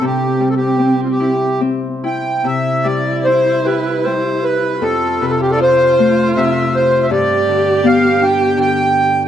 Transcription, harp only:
X:1
M:3/4
L:1/8
Q:1/4=77
K:C
V:1 name="Harp" clef=bass
C, G, C E C E | C, G, E G G,2 | F,, C, F, A, C,2 | G,, D, B, D D,2 |]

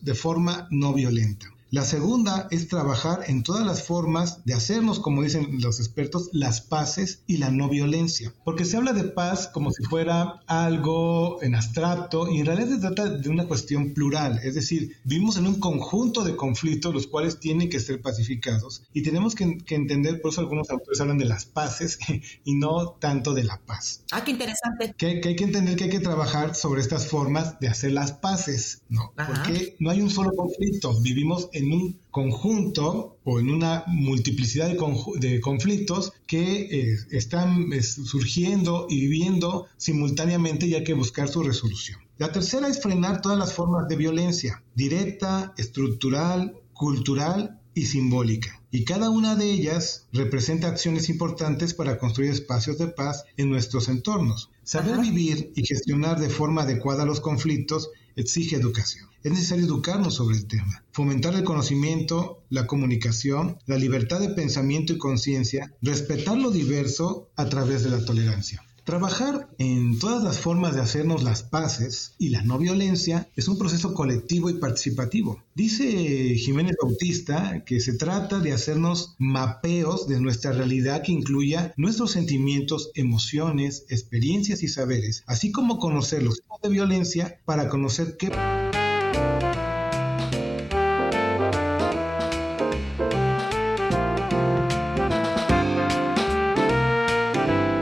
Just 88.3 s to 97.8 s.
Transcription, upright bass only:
X:1
M:3/4
L:1/8
Q:"Swing" 1/4=151
K:F
V:1 name="Upright bass" clef=bass
_A,,,2 G,,,2 C,,2 | B,,,2 C,,2 D,,2 | _E,,2 G,,2 F,,2 | E,,2 ^D,,2 _D,,2 |
C,, z A,,,2 B,,,2 | C,,2 D,,2 A,, z | G,,2 E,,2 D,, z | C,, z B,,,2 G,,,2 |]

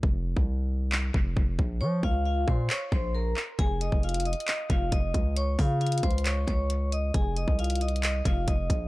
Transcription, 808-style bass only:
X:1
M:4/4
L:1/16
Q:1/4=135
K:Fm
V:1 name="808-style bass" clef=bass
F,,,3 C,,6- C,, F,,,2 F,,,2 B,,,2 | F,2 D,,4 B,,2 z2 B,,,4 z2 | F,,,3 F,,,4 z3 F,,,2 F,,,2 D,,2- | D,,2 D,4 D,,4 D,,6 |
F,,,3 C,,6- C,, F,,,2 F,,,2 B,,,2 |]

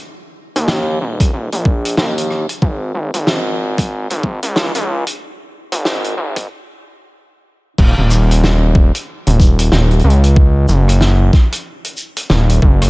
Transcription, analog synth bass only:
X:1
M:4/4
L:1/16
Q:"Swing 16ths" 1/4=93
K:Ebm
V:1 name="Analog synth bass" clef=bass
z3 E,,3 E,,,2 E,,, B,,,3 E,,3 z | A,,,2 A,,, A,,,6 A,,,2 D,,2 D,,2 z | z3 A,,,3 A,,,2 z8 | E,,, E,,,6 z2 E,,,3 E,,,2 D,,2- |
D,,2 G,,,4 z6 E,,,2 G,,,2 |]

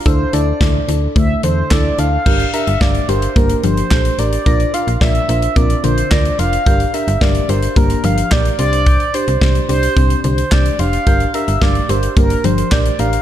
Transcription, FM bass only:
X:1
M:4/4
L:1/16
Q:1/4=109
K:Gdor
V:1 name="FM bass" clef=bass
D,,2 D,,2 D,,2 D,,2 D,,2 E,,2 D,,2 D,,2 | G,,,2 z G,,, G,,,2 G,,,2 G,,,2 G,,,2 B,,,2 A,,,2 | B,,,2 z B,,, B,,,2 B,,,2 B,,,2 B,,,2 D,,2 F,,,2 | G,,,2 z G,,, G,,,2 G,,,2 G,,,2 G,,,2 B,,,2 C,,2- |
C,,2 z C,, C,,2 C,,2 C,,2 C,,2 C,,2 F,,,2 | G,,,2 z G,,, G,,,2 G,,,2 G,,,2 G,,,2 B,,,2 A,,,2 |]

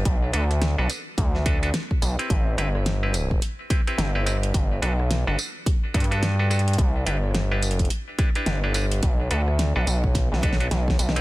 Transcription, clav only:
X:1
M:4/4
L:1/16
Q:"Swing 16ths" 1/4=107
K:Bphr
V:1 name="Clav"
z2 [DFAB] z2 [DFAB] z4 [DFAB] [DFAB] z3 [CEGB]- | [CEGB]2 [CEGB] z2 [CEGB] z4 [CEGB] [CEGB]2 [CEGB] [CEGB] z | z2 [DFAB] z2 [DFAB] z4 [DFAB] [DFAB]2 [DFAB] [DFAB] z | z2 [DEGB] z2 [DEGB] z4 [DEGB] [DEGB]2 [DEGB] [DEGB] z |
z2 [DFAB] z2 [DFAB] z4 [DFAB] [DFAB] z3 [CEGB] |]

